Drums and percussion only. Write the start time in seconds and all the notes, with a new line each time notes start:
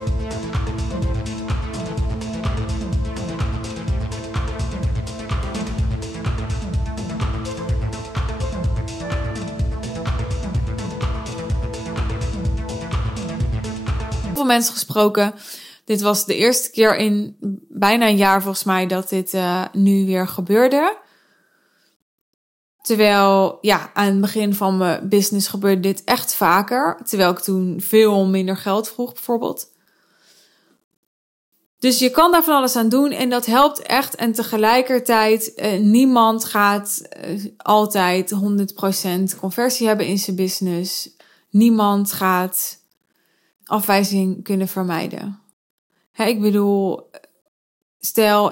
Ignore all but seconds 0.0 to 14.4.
0.07 kick, closed hi-hat, ride, cabasa
0.19 snare, cabasa
0.31 cross-stick, snare, open hi-hat, ride, cabasa
0.43 closed hi-hat, cabasa
0.54 kick, snare, clap, ride, cabasa
0.67 cross-stick, closed hi-hat, cabasa
0.78 kick, open hi-hat, ride, cabasa
0.91 closed hi-hat, mid tom, cabasa
1.02 kick, closed hi-hat, ride, cabasa
1.14 closed hi-hat, cabasa
1.26 open hi-hat, ride, cabasa
1.38 closed hi-hat, cabasa
1.49 kick, snare, clap, closed hi-hat, ride, cabasa
1.62 snare, cabasa
1.74 mid tom, open hi-hat, ride, cabasa
1.80 closed hi-hat
1.86 closed hi-hat, cabasa
1.97 kick, closed hi-hat, ride, cabasa
2.10 snare, cabasa
2.21 cross-stick, snare, open hi-hat, ride, cabasa
2.33 closed hi-hat, cabasa
2.45 kick, snare, clap, ride, cabasa
2.57 cross-stick, closed hi-hat, cabasa
2.69 kick, open hi-hat, ride, cabasa
2.81 closed hi-hat, mid tom, cabasa
2.93 kick, closed hi-hat, ride, cabasa
3.05 closed hi-hat, cabasa
3.17 cross-stick, mid tom, open hi-hat, ride, cabasa
3.29 snare, closed hi-hat, cabasa
3.40 kick, snare, clap, closed hi-hat, ride, cabasa
3.52 snare, cabasa
3.64 snare, open hi-hat, ride, cabasa
3.70 closed hi-hat
3.76 closed hi-hat, cabasa
3.88 kick, closed hi-hat, ride, cabasa
4.00 cabasa
4.12 cross-stick, open hi-hat, ride, cabasa
4.24 closed hi-hat, cabasa
4.35 kick, snare, clap, ride, cabasa
4.48 cross-stick, closed hi-hat, cabasa
4.59 kick, open hi-hat, ride, cabasa
4.71 closed hi-hat, mid tom, cabasa
4.83 kick, closed hi-hat, ride, cabasa
4.95 closed hi-hat, cabasa
5.07 snare, open hi-hat, ride, cabasa
5.19 closed hi-hat, cabasa
5.30 kick, clap, closed hi-hat, ride, cabasa
5.43 snare, ride, cabasa
5.55 snare, mid tom, open hi-hat, ride, cabasa
5.61 closed hi-hat
5.67 snare, closed hi-hat, ride, cabasa
5.78 kick, closed hi-hat, ride, cabasa
5.91 snare, cabasa
6.02 cross-stick, snare, open hi-hat, ride, cabasa
6.14 closed hi-hat, cabasa
6.25 kick, snare, clap, ride, cabasa
6.38 cross-stick, closed hi-hat, cabasa
6.50 kick, open hi-hat, ride, cabasa
6.62 closed hi-hat, mid tom, cabasa
6.74 kick, closed hi-hat, ride, cabasa
6.86 closed hi-hat, cabasa
6.97 cross-stick, mid tom, open hi-hat, ride, cabasa
7.10 snare, closed hi-hat, cabasa
7.21 kick, snare, clap, closed hi-hat, ride, cabasa
7.33 snare, cabasa
7.45 open hi-hat, cabasa
7.51 closed hi-hat
7.57 closed hi-hat, cabasa
7.69 kick, closed hi-hat, ride, cabasa
7.81 snare, cabasa
7.93 cross-stick, snare, open hi-hat, ride, cabasa
8.05 closed hi-hat, cabasa
8.16 kick, snare, clap, ride, cabasa
8.29 cross-stick, closed hi-hat, cabasa
8.40 kick, open hi-hat, ride, cabasa
8.52 closed hi-hat, mid tom, cabasa
8.64 kick, closed hi-hat, ride, cabasa
8.76 closed hi-hat, cabasa
8.88 open hi-hat, ride, cabasa
9.00 closed hi-hat, cabasa
9.11 kick, snare, clap, closed hi-hat, ride, cabasa
9.24 snare, cabasa
9.36 mid tom, open hi-hat, ride, cabasa
9.42 closed hi-hat
9.48 closed hi-hat, cabasa
9.59 kick, closed hi-hat, ride, cabasa
9.71 snare, cabasa
9.83 cross-stick, snare, open hi-hat, ride, cabasa
9.95 closed hi-hat, cabasa
10.06 kick, snare, clap, ride, cabasa
10.19 cross-stick, closed hi-hat, cabasa
10.31 kick, open hi-hat, ride, cabasa
10.43 closed hi-hat, mid tom, cabasa
10.55 kick, closed hi-hat, ride, cabasa
10.67 closed hi-hat, cabasa
10.78 cross-stick, mid tom, open hi-hat, ride, cabasa
10.91 snare, closed hi-hat, cabasa
11.02 kick, snare, clap, closed hi-hat, ride, cabasa
11.14 snare, cabasa
11.26 open hi-hat, cabasa
11.32 closed hi-hat
11.38 closed hi-hat, cabasa
11.50 kick, closed hi-hat, ride, cabasa
11.62 snare, cabasa
11.74 cross-stick, snare, open hi-hat, ride, cabasa
11.86 closed hi-hat, cabasa
11.97 kick, snare, clap, ride, cabasa
12.10 cross-stick, closed hi-hat, cabasa
12.21 kick, open hi-hat, ride, cabasa
12.33 closed hi-hat, mid tom, cabasa
12.45 kick, closed hi-hat, ride, cabasa
12.57 closed hi-hat, cabasa
12.69 open hi-hat, ride, cabasa
12.81 closed hi-hat, cabasa
12.92 kick, snare, clap, closed hi-hat, ride, cabasa
13.05 snare, cabasa
13.17 mid tom, open hi-hat, ride, cabasa
13.23 closed hi-hat
13.29 closed hi-hat, cabasa
13.40 kick, closed hi-hat, ride, cabasa
13.52 snare, cabasa
13.64 cross-stick, snare, open hi-hat, ride, cabasa
13.76 closed hi-hat, cabasa
13.87 kick, snare, clap, ride, cabasa
14.00 cross-stick, closed hi-hat, cabasa
14.12 kick, open hi-hat, ride, cabasa
14.24 closed hi-hat, mid tom, cabasa